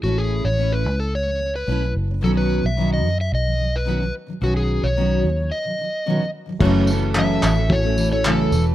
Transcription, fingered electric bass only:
X:1
M:4/4
L:1/16
Q:1/4=110
K:Bmix
V:1 name="Fingered electric bass" clef=bass
A,,,3 A,,,3 C,,6 B,,,2 F,,,2 | B,,,3 B,,,3 F,,2 B,,,6 z2 | B,,,3 B,,,3 D,,2 z8 | F,,,6 A,,,8 E,,,2 |]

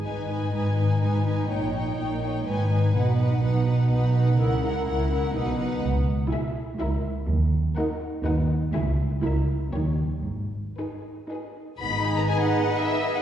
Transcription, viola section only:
X:1
M:3/4
L:1/8
Q:1/4=124
K:G#m
V:1 name="Viola section"
D D D D D D | D D D D D D | D D D D D D | E E E E D D |
z2 E2 E2 | z2 D2 D2 | E2 E2 D2 | z2 D2 D2 |
[DG]6 |]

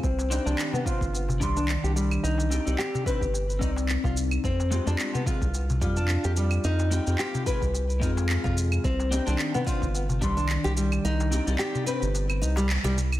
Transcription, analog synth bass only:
X:1
M:4/4
L:1/16
Q:"Swing 16ths" 1/4=109
K:Cm
V:1 name="Analog synth bass" clef=bass
C,,3 C,, z3 G,,,3 C,,3 C,,3 | C,,3 C,, z3 G,,,3 C,,3 C,,3 | F,,3 F,, z3 C,,3 F,,3 F,,3 | F,,3 F,, z3 C,,3 F,,3 F,,3 |
C,,3 C,, z3 G,,,3 C,,3 C,,3 | C,,3 C,, z3 G,,,3 C,,3 C,,3 |]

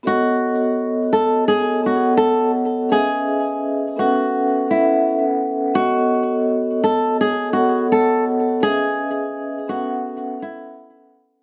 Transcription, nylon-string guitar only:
X:1
M:4/4
L:1/16
Q:"Swing 16ths" 1/4=84
K:Bmix
V:1 name="Nylon-string guitar"
F6 A2 G2 F2 A2 z2 | G6 F4 E3 z3 | F6 A2 G2 F2 A2 z2 | G6 F4 E3 z3 |]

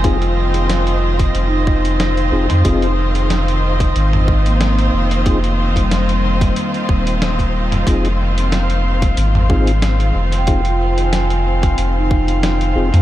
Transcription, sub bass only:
X:1
M:4/4
L:1/16
Q:"Swing 16ths" 1/4=92
K:Fm
V:1 name="Sub bass" clef=bass
F,,,8 F,,,6 F,,, F,, | F,,,8 A,,,6 F,,,2- | F,,,8 z2 E,,,6 | F,,,8 A,,,6 F,,,2- |
F,,,8 F,,,6 F,,, F,, |]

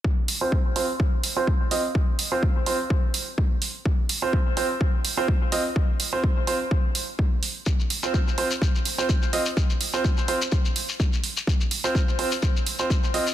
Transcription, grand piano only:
X:1
M:4/4
L:1/16
Q:"Swing 16ths" 1/4=126
K:Cm
V:1 name="Grand piano"
z3 [CFc] z2 [CFc] z4 [CFc] z2 [CFe] z | z3 [CFc] z2 [CFc] z8 z | z3 [CFc] z2 [CFc] z4 [CFc] z2 [CFe] z | z3 [CFc] z2 [CFc] z8 z |
z3 [CFc] z2 [CFc] z4 [CFc] z2 [CFe] z | z3 [CFc] z2 [CFc] z8 z | z3 [CFc] z2 [CFc] z4 [CFc] z2 [CFe] z |]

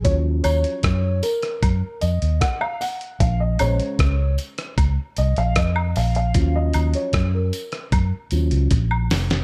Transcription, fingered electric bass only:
X:1
M:4/4
L:1/16
Q:1/4=76
K:Ebdor
V:1 name="Fingered electric bass" clef=bass
E,,2 E,, z G,,2 z2 G,, z F,, E,, z4 | B,,,2 B,,, z D,,2 z2 D,, z C,, B,,, F,,2 B,,,2 | E,,2 E,, z G,,2 z2 G,, z E,, D,, B,,,2 F,,,2 |]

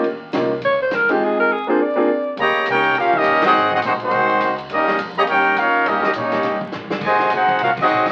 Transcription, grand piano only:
X:1
M:4/4
L:1/8
Q:"Swing" 1/4=207
K:Bbdor
V:1 name="Grand piano"
z2 [B,DEFG] z4 [A,CEFA]- | [A,CEFA]2 z [B,C=DFA] z [B,CDFA] z2 | [K:Eb] z8 | z8 |
z8 | z8 | z8 |]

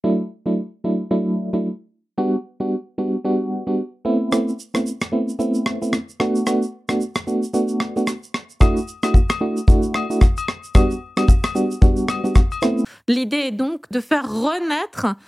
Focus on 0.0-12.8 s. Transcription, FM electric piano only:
X:1
M:4/4
L:1/16
Q:"Swing 16ths" 1/4=112
K:Dmix
V:1 name="FM electric piano"
[F,A,DE] z2 [F,A,DE] z2 [F,A,DE] z [F,A,DE]3 [F,A,DE] z4 | [G,B,DF] z2 [G,B,DF] z2 [G,B,DF] z [G,B,DF]3 [G,B,DF] z2 [A,B,CE]2 | [A,B,CE] z2 [A,B,CE] z2 [A,B,CE] z [A,B,CE]3 [A,B,CE] z2 [A,B,DF]2 | [A,B,DF] z2 [A,B,DF] z2 [A,B,DF] z [A,B,DF]3 [A,B,DF] z4 |
[A,DEF] z2 [A,DEF] z2 [A,DEF] z [A,DEF]3 [A,DEF] z4 | [G,B,DF] z2 [G,B,DF] z2 [G,B,DF] z [G,B,DF]3 [G,B,DF] z2 [A,B,CE]2 |]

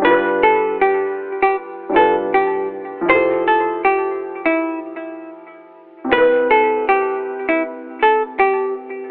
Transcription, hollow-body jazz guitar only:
X:1
M:4/4
L:1/16
Q:"Swing 16ths" 1/4=79
K:C
V:1 name="Hollow-body jazz guitar"
B2 A2 G3 G z2 A z G2 z2 | c2 A2 G3 E2 z6 z | B2 A2 G3 E z2 A z G2 z2 |]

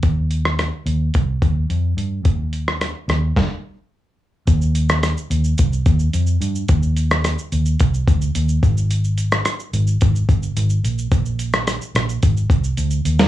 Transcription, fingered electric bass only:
X:1
M:4/4
L:1/16
Q:1/4=108
K:Eb
V:1 name="Fingered electric bass" clef=bass
E,,4- E,, z E,,2 C,,2 E,,2 F,,2 G,,2 | E,,4- E,, z E,,2 z8 | E,,4- E,, z E,,2 C,,2 E,,2 F,,2 G,,2 | E,,4- E,, z E,,2 C,,2 D,,2 E,,2 A,,,2- |
A,,,4- A,,, z A,,,2 A,,,2 G,,,2 A,,,2 B,,,2 | B,,,4- B,,, z B,,,2 A,,,2 C,,2 D,,2 E,,2 |]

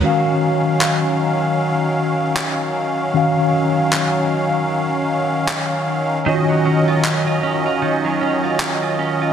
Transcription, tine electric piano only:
X:1
M:4/4
L:1/8
Q:"Swing 16ths" 1/4=77
K:Ebm
V:1 name="Tine electric piano"
[E,DGf]8 | [E,DGf]8 | [E,DFGd]8 |]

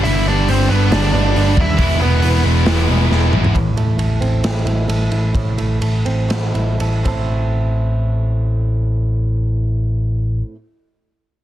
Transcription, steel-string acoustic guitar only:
X:1
M:4/4
L:1/8
Q:1/4=129
K:Am
V:1 name="Steel-string acoustic guitar"
z8 | z8 | A,, A, A, C A, E A E | A,, A, A, C A, E A [A,,A,CEA]- |
[A,,A,CEA]8- | [A,,A,CEA]8 |]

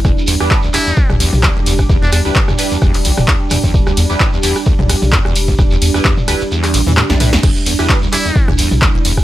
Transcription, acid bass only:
X:1
M:4/4
L:1/16
Q:"Swing 16ths" 1/4=130
K:Em
V:1 name="Acid bass" clef=bass
E,, z E,, E,, z D,, E,,, E,, z E,, E,, z D,, E,,, E,, z | E,, E,, z D,, E,,, E,, z E,, E,, z D,, E,,, E,, z E,, E,, | z D,, E,,, E,, z E,, E,, z D,, E,,, E,, z E,, E,, z D,, | E,,, E,, z E,, E,, z D,, E,,, E,,2 B,, E, A,, E,, A,, E,, |
E,, z E,, E,, z D,, E,,, E,, z E,, E,, z D,, E,,, E,, z |]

